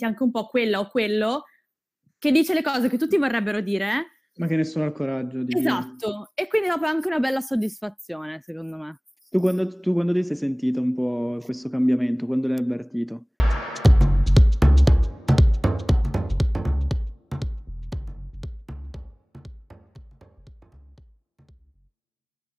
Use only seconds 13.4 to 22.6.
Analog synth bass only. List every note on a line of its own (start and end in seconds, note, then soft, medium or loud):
13.86 14.21 F#1 loud
14.26 14.34 F#1 medium
14.62 14.83 C#2 medium
14.87 14.99 C#2 loud
16.30 16.37 F#1 medium
16.65 16.86 C#2 medium
17.67 17.88 E1 medium
17.93 18.28 F#1 loud
18.33 18.41 F#1 medium
18.69 18.89 C#2 medium
18.94 19.06 C#2 medium
20.37 20.44 F#1 medium
20.72 20.93 C#2 medium
21.49 21.69 C#2 medium
21.74 21.85 F#1 medium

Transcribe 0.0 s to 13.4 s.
anche un po' quella o quello che dice le cose che tutti vorrebbero dire. Ma che nessuno ha il coraggio di Esatto, e quindi dopo è anche una bella soddisfazione, secondo me. Tu quando, tu quando ti sei sentito un po' questo cambiamento, quando l'hai avvertito?